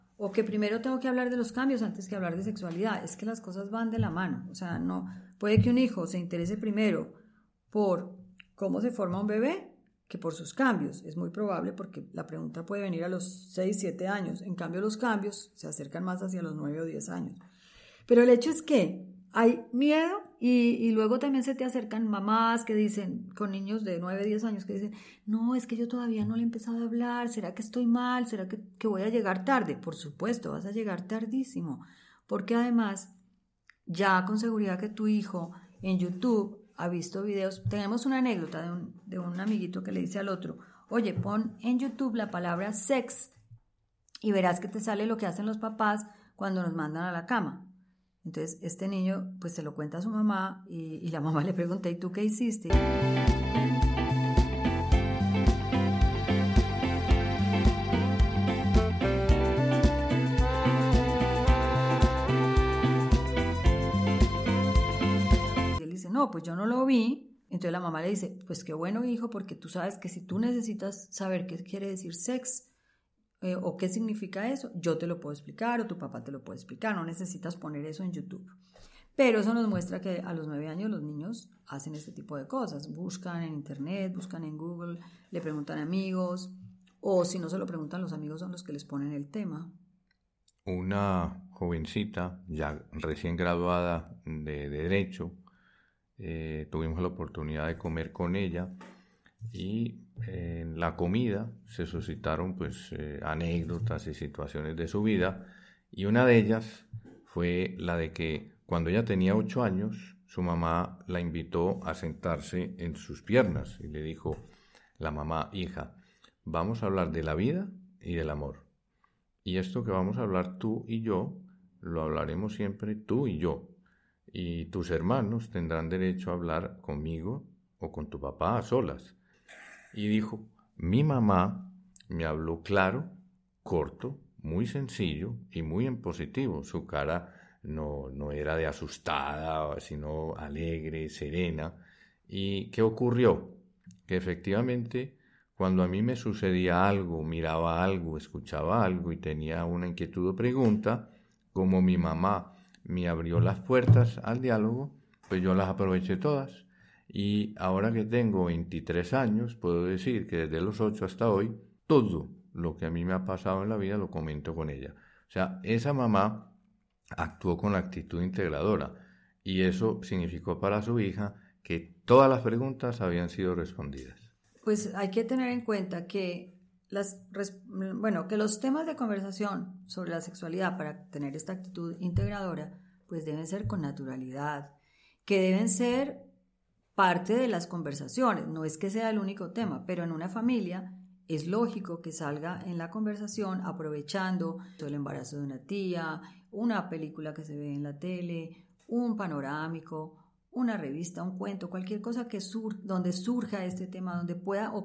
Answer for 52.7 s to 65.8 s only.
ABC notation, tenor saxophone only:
X:1
M:4/4
L:1/8
Q:"Swing 16ths" 1/4=110
K:C
V:1 name="Tenor saxophone"
G,3 z4 z | z8 | z6 A, G,- | G, D2 z C2 B,2 |
C2 C G4 z | z8 |]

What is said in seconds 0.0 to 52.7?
O que primero tengo que hablar de los cambios antes que hablar de sexualidad. Es que las cosas van de la mano. O sea, no. Puede que un hijo se interese primero por ¿Cómo se forma un bebé? Que por sus cambios. Es muy probable porque la pregunta puede venir a los 6, 7 años. En cambio, los cambios se acercan más hacia los 9 o 10 años. Pero el hecho es que hay miedo y, luego también se te acercan mamás que dicen, con niños de 9, 10 años, que dicen, no, es que yo todavía no le he empezado a hablar, ¿será que estoy mal? ¿Será que, que voy a llegar tarde? Por supuesto, vas a llegar tardísimo, porque además, ya con seguridad que tu hijo en YouTube ha visto videos. Tenemos una anécdota de un, de un amiguito que le dice al otro, oye, pon en YouTube la palabra sex y verás que te sale lo que hacen los papás cuando nos mandan a la cama. Entonces, este niño, pues se lo cuenta a su mamá y, la mamá le pregunta, ¿y tú qué hiciste?